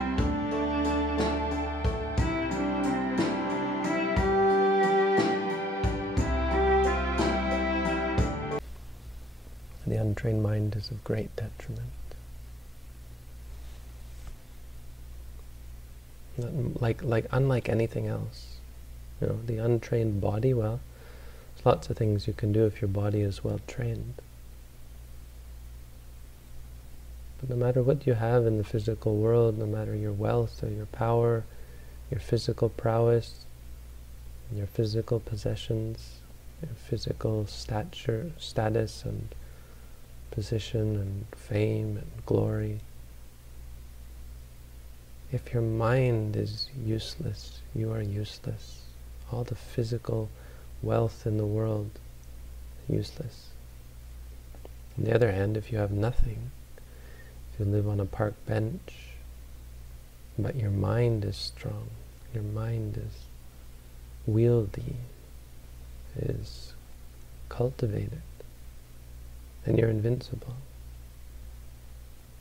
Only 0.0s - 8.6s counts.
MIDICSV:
0, 0, Header, 1, 6, 480
1, 0, Start_track
1, 0, Key_signature, 0, "major"
1, 0, Tempo, 665927
1, 133, Time_signature, 6, 3, 24, 8
1, 6191, End_track
2, 0, Start_track
2, 0, Title_t, "String section"
2, 0, Program_c, 0, 48
2, 0, Note_on_c, 0, 64, 68
2, 0, Note_on_c, 0, 76, 60
2, 0, Note_on_c, 0, 79, 66
2, 0, Note_on_c, 0, 84, 72
2, 118, Note_off_c, 0, 64, 0
2, 118, Note_off_c, 0, 79, 0
2, 118, Note_off_c, 0, 84, 0
2, 120, Note_off_c, 0, 76, 0
2, 132, Note_on_c, 0, 81, 77
2, 134, Note_on_c, 0, 62, 73
2, 136, Note_on_c, 0, 69, 61
2, 136, Note_on_c, 0, 79, 66
2, 1556, Note_off_c, 0, 81, 0
2, 1557, Note_off_c, 0, 62, 0
2, 1558, Note_off_c, 0, 69, 0
2, 1571, Note_on_c, 0, 67, 71
2, 1573, Note_on_c, 0, 64, 70
2, 1576, Note_on_c, 0, 72, 67
2, 2975, Note_off_c, 0, 79, 0
2, 2989, Note_off_c, 0, 64, 0
2, 2991, Note_off_c, 0, 72, 0
2, 3002, Note_on_c, 0, 79, 85
2, 3003, Note_on_c, 0, 62, 75
2, 3004, Note_on_c, 0, 71, 73
2, 4433, Note_off_c, 0, 79, 0
2, 4434, Note_off_c, 0, 62, 0
2, 4435, Note_off_c, 0, 71, 0
2, 4448, Note_on_c, 0, 72, 66
2, 4449, Note_on_c, 0, 79, 84
2, 4450, Note_on_c, 0, 76, 72
2, 5881, Note_off_c, 0, 72, 0
2, 5882, Note_off_c, 0, 76, 0
2, 5882, Note_off_c, 0, 79, 0
2, 5889, Note_on_c, 0, 69, 62
2, 5893, Note_on_c, 0, 62, 76
2, 5895, Note_on_c, 0, 79, 78
2, 6191, Note_off_c, 0, 62, 0
2, 6191, Note_off_c, 0, 67, 0
2, 6191, Note_off_c, 0, 69, 0
2, 6191, Note_off_c, 0, 79, 0
2, 6191, End_track
3, 0, Start_track
3, 0, Title_t, "Cello"
3, 0, Program_c, 1, 42
3, 0, Note_on_c, 1, 60, 90
3, 138, Note_off_c, 1, 60, 0
3, 141, Note_on_c, 1, 62, 101
3, 1306, Note_off_c, 1, 62, 0
3, 1584, Note_on_c, 1, 64, 94
3, 1801, Note_off_c, 1, 64, 0
3, 1824, Note_on_c, 1, 62, 94
3, 2064, Note_on_c, 1, 60, 80
3, 2075, Note_off_c, 1, 62, 0
3, 2302, Note_on_c, 1, 62, 96
3, 2313, Note_off_c, 1, 60, 0
3, 2782, Note_on_c, 1, 64, 98
3, 2793, Note_off_c, 1, 62, 0
3, 3012, Note_off_c, 1, 64, 0
3, 3018, Note_on_c, 1, 67, 108
3, 4186, Note_off_c, 1, 67, 0
3, 4471, Note_on_c, 1, 64, 93
3, 4711, Note_on_c, 1, 67, 110
3, 4722, Note_off_c, 1, 64, 0
3, 4947, Note_on_c, 1, 65, 94
3, 4958, Note_off_c, 1, 67, 0
3, 5192, Note_on_c, 1, 64, 94
3, 5203, Note_off_c, 1, 65, 0
3, 5905, Note_off_c, 1, 64, 0
3, 5908, Note_on_c, 1, 62, 81
3, 6191, Note_off_c, 1, 62, 0
3, 6191, End_track
4, 0, Start_track
4, 0, Title_t, "Grand piano"
4, 0, Program_c, 2, 0
4, 0, Control_c, 2, 64, 127
4, 0, Note_on_c, 2, 48, 54
4, 0, Note_on_c, 2, 55, 54
4, 119, Note_off_c, 2, 48, 0
4, 125, Note_off_c, 2, 55, 0
4, 130, Note_on_c, 2, 50, 64
4, 142, Control_c, 2, 64, 0
4, 255, Control_c, 2, 64, 127
4, 373, Note_on_c, 2, 57, 55
4, 604, Note_off_c, 2, 50, 0
4, 614, Note_on_c, 2, 50, 57
4, 835, Note_off_c, 2, 57, 0
4, 846, Note_on_c, 2, 57, 58
4, 1080, Note_off_c, 2, 50, 0
4, 1091, Note_on_c, 2, 50, 52
4, 1319, Note_off_c, 2, 57, 0
4, 1330, Note_on_c, 2, 57, 60
4, 1556, Note_off_c, 2, 50, 0
4, 1563, Note_off_c, 2, 57, 0
4, 1570, Note_on_c, 2, 48, 64
4, 1580, Control_c, 2, 64, 0
4, 1699, Control_c, 2, 64, 127
4, 1809, Note_on_c, 2, 55, 54
4, 2043, Note_off_c, 2, 48, 0
4, 2054, Note_on_c, 2, 48, 57
4, 2281, Note_off_c, 2, 55, 0
4, 2291, Note_on_c, 2, 55, 61
4, 2520, Note_off_c, 2, 48, 0
4, 2531, Note_on_c, 2, 48, 49
4, 2759, Note_off_c, 2, 55, 0
4, 2770, Note_on_c, 2, 55, 54
4, 2991, Note_off_c, 2, 48, 0
4, 2993, Note_off_c, 2, 55, 0
4, 3003, Note_on_c, 2, 55, 69
4, 3011, Control_c, 2, 64, 0
4, 3133, Control_c, 2, 64, 127
4, 3245, Note_on_c, 2, 62, 51
4, 3478, Note_off_c, 2, 55, 0
4, 3489, Note_on_c, 2, 55, 54
4, 3716, Note_off_c, 2, 62, 0
4, 3727, Note_on_c, 2, 62, 54
4, 3960, Note_off_c, 2, 55, 0
4, 3971, Note_on_c, 2, 55, 47
4, 4199, Note_off_c, 2, 62, 0
4, 4210, Note_on_c, 2, 62, 55
4, 4437, Note_off_c, 2, 55, 0
4, 4442, Note_off_c, 2, 62, 0
4, 4452, Note_on_c, 2, 48, 60
4, 4457, Control_c, 2, 64, 0
4, 4592, Control_c, 2, 64, 127
4, 4694, Note_on_c, 2, 55, 55
4, 4938, Note_on_c, 2, 60, 51
4, 5167, Note_off_c, 2, 55, 0
4, 5178, Note_on_c, 2, 55, 54
4, 5409, Note_off_c, 2, 60, 0
4, 5420, Note_on_c, 2, 60, 50
4, 5650, Note_off_c, 2, 55, 0
4, 5661, Note_on_c, 2, 55, 59
4, 5869, Note_off_c, 2, 48, 0
4, 5884, Note_off_c, 2, 60, 0
4, 5891, Note_off_c, 2, 55, 0
4, 5893, Note_on_c, 2, 50, 67
4, 5905, Control_c, 2, 64, 0
4, 6030, Control_c, 2, 64, 127
4, 6134, Note_on_c, 2, 57, 62
4, 6191, Note_off_c, 2, 50, 0
4, 6191, Note_off_c, 2, 57, 0
4, 6191, End_track
5, 0, Start_track
5, 0, Title_t, "Upright bass"
5, 0, Program_c, 3, 32
5, 0, Note_on_c, 3, 36, 85
5, 104, Note_off_c, 3, 36, 0
5, 130, Note_on_c, 3, 38, 90
5, 1569, Note_off_c, 3, 38, 0
5, 1569, Note_on_c, 3, 36, 109
5, 3002, Note_off_c, 3, 36, 0
5, 3002, Note_on_c, 3, 31, 91
5, 4419, Note_off_c, 3, 31, 0
5, 4447, Note_on_c, 3, 36, 83
5, 5866, Note_off_c, 3, 36, 0
5, 5896, Note_on_c, 3, 38, 93
5, 6191, Note_off_c, 3, 38, 0
5, 6191, End_track
6, 0, Start_track
6, 0, Title_t, "Drums"
6, 129, Note_on_c, 9, 42, 83
6, 131, Note_on_c, 9, 36, 99
6, 201, Note_off_c, 9, 42, 0
6, 203, Note_off_c, 9, 36, 0
6, 368, Note_on_c, 9, 42, 47
6, 440, Note_off_c, 9, 42, 0
6, 608, Note_on_c, 9, 42, 83
6, 680, Note_off_c, 9, 42, 0
6, 851, Note_on_c, 9, 42, 82
6, 861, Note_on_c, 9, 38, 99
6, 923, Note_off_c, 9, 42, 0
6, 933, Note_off_c, 9, 38, 0
6, 1087, Note_on_c, 9, 42, 52
6, 1160, Note_off_c, 9, 42, 0
6, 1329, Note_on_c, 9, 42, 66
6, 1330, Note_on_c, 9, 36, 86
6, 1401, Note_off_c, 9, 42, 0
6, 1402, Note_off_c, 9, 36, 0
6, 1566, Note_on_c, 9, 42, 89
6, 1569, Note_on_c, 9, 36, 109
6, 1638, Note_off_c, 9, 42, 0
6, 1641, Note_off_c, 9, 36, 0
6, 1807, Note_on_c, 9, 42, 51
6, 1879, Note_off_c, 9, 42, 0
6, 2042, Note_on_c, 9, 42, 84
6, 2114, Note_off_c, 9, 42, 0
6, 2288, Note_on_c, 9, 42, 94
6, 2297, Note_on_c, 9, 38, 109
6, 2360, Note_off_c, 9, 42, 0
6, 2369, Note_off_c, 9, 38, 0
6, 2519, Note_on_c, 9, 42, 55
6, 2592, Note_off_c, 9, 42, 0
6, 2767, Note_on_c, 9, 42, 70
6, 2839, Note_off_c, 9, 42, 0
6, 3002, Note_on_c, 9, 36, 103
6, 3003, Note_on_c, 9, 42, 83
6, 3074, Note_off_c, 9, 36, 0
6, 3075, Note_off_c, 9, 42, 0
6, 3242, Note_on_c, 9, 42, 49
6, 3314, Note_off_c, 9, 42, 0
6, 3479, Note_on_c, 9, 42, 73
6, 3551, Note_off_c, 9, 42, 0
6, 3724, Note_on_c, 9, 42, 83
6, 3734, Note_on_c, 9, 38, 107
6, 3796, Note_off_c, 9, 42, 0
6, 3806, Note_off_c, 9, 38, 0
6, 3962, Note_on_c, 9, 42, 58
6, 4034, Note_off_c, 9, 42, 0
6, 4206, Note_on_c, 9, 36, 88
6, 4207, Note_on_c, 9, 42, 73
6, 4278, Note_off_c, 9, 36, 0
6, 4279, Note_off_c, 9, 42, 0
6, 4447, Note_on_c, 9, 42, 82
6, 4448, Note_on_c, 9, 36, 105
6, 4519, Note_off_c, 9, 42, 0
6, 4520, Note_off_c, 9, 36, 0
6, 4690, Note_on_c, 9, 42, 49
6, 4762, Note_off_c, 9, 42, 0
6, 4926, Note_on_c, 9, 42, 78
6, 4999, Note_off_c, 9, 42, 0
6, 5174, Note_on_c, 9, 42, 85
6, 5183, Note_on_c, 9, 38, 100
6, 5246, Note_off_c, 9, 42, 0
6, 5255, Note_off_c, 9, 38, 0
6, 5412, Note_on_c, 9, 42, 54
6, 5484, Note_off_c, 9, 42, 0
6, 5657, Note_on_c, 9, 42, 68
6, 5729, Note_off_c, 9, 42, 0
6, 5896, Note_on_c, 9, 36, 109
6, 5897, Note_on_c, 9, 42, 87
6, 5968, Note_off_c, 9, 36, 0
6, 5970, Note_off_c, 9, 42, 0
6, 6135, Note_on_c, 9, 42, 49
6, 6191, Note_off_c, 9, 42, 0
6, 6191, End_track
0, 0, End_of_file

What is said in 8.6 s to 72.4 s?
The untrained mind is of great detriment. Like, like, unlike anything else. You know, the untrained body, well, there's lots of things you can do if your body is well trained. But no matter what you have in the physical world, no matter your wealth or your power, your physical prowess, your physical possessions, your physical stature, status and position and fame and glory, if your mind is useless, you are useless. All the physical wealth in the world, useless. On the other hand, if you have nothing, if you live on a park bench, but your mind is strong, your mind is wieldy, is cultivated, then you're invincible.